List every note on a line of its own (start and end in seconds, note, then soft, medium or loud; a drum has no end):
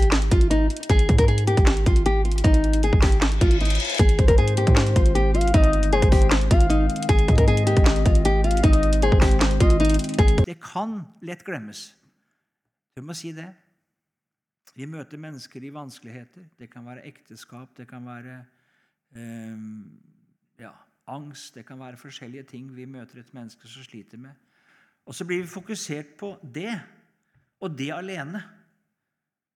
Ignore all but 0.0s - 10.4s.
0.00 0.29 G#1 loud
0.00 closed hi-hat medium
0.11 snare loud
0.11 clap medium
0.11 closed hi-hat medium
0.22 closed hi-hat medium
0.31 0.69 G#1 loud
0.31 0.47 F4 medium
0.31 kick loud
0.31 closed hi-hat medium
0.41 closed hi-hat medium
0.50 0.66 D#4 medium
0.50 closed hi-hat medium
0.70 closed hi-hat soft
0.77 closed hi-hat medium
0.83 closed hi-hat medium
0.89 1.08 G#1 loud
0.89 1.17 G#4 loud
0.89 kick loud
0.89 closed hi-hat medium
0.99 closed hi-hat medium
1.09 1.55 G#2 loud
1.09 kick medium
1.09 closed hi-hat medium
1.18 1.26 A#4 medium
1.18 kick loud
1.18 closed hi-hat medium
1.28 1.43 G#4 medium
1.28 closed hi-hat soft
1.38 closed hi-hat medium
1.47 1.84 G4 medium
1.47 closed hi-hat medium
1.57 1.85 G#1 loud
1.57 kick loud
1.57 closed hi-hat medium
1.66 snare loud
1.66 clap medium
1.66 closed hi-hat medium
1.77 closed hi-hat medium
1.86 2.42 G#1 loud
1.86 2.01 F4 medium
1.86 kick loud
1.86 closed hi-hat medium
1.96 closed hi-hat medium
2.06 2.21 G4 medium
2.06 closed hi-hat medium
2.25 2.40 F4 medium
2.25 closed hi-hat soft
2.31 closed hi-hat medium
2.38 closed hi-hat medium
2.44 2.91 G#1 loud
2.44 2.80 D#4 loud
2.44 kick loud
2.44 closed hi-hat medium
2.54 closed hi-hat medium
2.64 closed hi-hat medium
2.73 closed hi-hat medium
2.83 2.98 G#4 medium
2.83 closed hi-hat medium
2.93 3.39 G#1 loud
2.93 kick loud
3.02 3.17 G4 medium
3.02 kick medium
3.02 snare medium
3.02 clap medium
3.02 open hi-hat medium
3.12 closed hi-hat medium
3.21 snare loud
3.21 clap medium
3.21 closed hi-hat medium
3.21 reverse cymbal medium
3.32 closed hi-hat medium
3.41 3.78 G#1 loud
3.41 3.56 F4 medium
3.41 kick loud
3.41 closed hi-hat medium
3.51 closed hi-hat medium
3.61 3.76 D#4 medium
3.61 closed hi-hat medium
3.65 closed hi-hat medium
3.70 closed hi-hat medium
3.75 closed hi-hat medium
3.80 closed hi-hat medium
3.85 closed hi-hat medium
3.90 closed hi-hat medium
3.94 closed hi-hat medium
3.99 4.18 G#1 loud
3.99 10.44 D#3 medium
3.99 10.44 G#3 medium
3.99 10.44 C4 medium
3.99 4.27 G#4 loud
3.99 kick loud
3.99 closed hi-hat medium
4.09 closed hi-hat medium
4.18 4.39 G#1 loud
4.18 5.31 C5 medium
4.18 kick loud
4.18 closed hi-hat medium
4.28 4.36 A#4 medium
4.28 kick loud
4.28 closed hi-hat medium
4.38 4.65 G#2 loud
4.38 4.53 G#4 medium
4.38 closed hi-hat soft
4.48 closed hi-hat medium
4.57 4.94 G4 medium
4.57 closed hi-hat medium
4.67 4.95 G#2 loud
4.67 kick loud
4.67 closed hi-hat medium
4.76 snare loud
4.76 clap medium
4.76 closed hi-hat medium
4.87 closed hi-hat medium
4.96 5.52 G#1 loud
4.96 5.11 F4 medium
4.96 kick loud
4.96 closed hi-hat medium
5.06 closed hi-hat medium
5.15 5.30 G4 medium
5.15 closed hi-hat medium
5.34 5.49 F4 medium
5.34 5.53 F5 medium
5.34 closed hi-hat soft
5.41 closed hi-hat medium
5.48 closed hi-hat medium
5.54 5.75 G#1 loud
5.54 5.90 D#4 loud
5.54 5.90 D#5 loud
5.54 kick loud
5.54 closed hi-hat medium
5.64 closed hi-hat medium
5.73 6.01 G1 loud
5.73 closed hi-hat medium
5.83 closed hi-hat medium
5.93 6.08 G#4 medium
5.93 6.47 C5 medium
5.93 closed hi-hat soft
6.02 6.49 G#1 loud
6.02 kick loud
6.02 closed hi-hat medium
6.12 6.27 G4 medium
6.12 kick loud
6.12 open hi-hat medium
6.22 closed hi-hat medium
6.31 snare loud
6.31 clap medium
6.31 closed hi-hat medium
6.41 closed hi-hat medium
6.51 6.88 G#1 loud
6.51 6.66 F4 medium
6.51 7.05 F5 medium
6.51 kick loud
6.51 closed hi-hat medium
6.61 closed hi-hat medium
6.70 6.85 D#4 medium
6.70 closed hi-hat medium
6.90 closed hi-hat soft
6.96 closed hi-hat medium
7.03 closed hi-hat medium
7.09 7.27 G#1 loud
7.09 7.36 G#4 loud
7.09 kick loud
7.09 closed hi-hat medium
7.19 closed hi-hat medium
7.28 7.75 G#2 loud
7.28 8.40 D#5 medium
7.28 kick medium
7.28 closed hi-hat medium
7.38 7.45 A#4 medium
7.38 kick loud
7.38 closed hi-hat medium
7.48 7.63 G#4 loud
7.48 closed hi-hat medium
7.57 closed hi-hat medium
7.67 8.03 G4 medium
7.67 closed hi-hat medium
7.77 8.05 G#1 loud
7.77 kick loud
7.77 closed hi-hat medium
7.85 snare loud
7.85 clap medium
7.85 closed hi-hat medium
7.96 closed hi-hat medium
8.06 8.61 G#1 loud
8.06 8.21 F4 medium
8.06 kick loud
8.06 closed hi-hat medium
8.15 closed hi-hat medium
8.25 8.40 G4 medium
8.25 closed hi-hat medium
8.44 8.59 F4 medium
8.44 8.63 F5 medium
8.44 closed hi-hat soft
8.51 closed hi-hat medium
8.57 closed hi-hat medium
8.63 9.10 G#1 loud
8.63 9.00 D#4 medium
8.63 9.00 D#5 loud
8.63 kick loud
8.63 closed hi-hat medium
8.73 closed hi-hat medium
8.83 closed hi-hat medium
8.93 closed hi-hat medium
9.02 9.18 G#4 medium
9.02 9.57 C5 medium
9.02 closed hi-hat medium
9.12 9.59 G#1 loud
9.12 kick loud
9.21 9.37 G4 medium
9.21 kick loud
9.21 snare medium
9.21 clap medium
9.21 open hi-hat medium
9.31 closed hi-hat medium
9.40 snare loud
9.40 clap medium
9.40 closed hi-hat medium
9.51 closed hi-hat medium
9.60 9.98 G#1 loud
9.60 9.75 F4 medium
9.60 9.79 D#5 medium
9.60 kick loud
9.60 closed hi-hat loud
9.70 closed hi-hat medium
9.80 9.95 D#4 medium
9.80 closed hi-hat medium
9.85 closed hi-hat medium
9.90 closed hi-hat medium
9.94 closed hi-hat medium
9.99 closed hi-hat medium
10.04 closed hi-hat medium
10.09 closed hi-hat medium
10.14 closed hi-hat medium
10.19 10.37 G#1 loud
10.19 10.44 G#4 loud
10.19 kick loud
10.19 closed hi-hat medium
10.28 closed hi-hat medium
10.38 10.44 G#1 loud
10.38 10.44 C5 medium
10.38 kick loud
10.38 closed hi-hat medium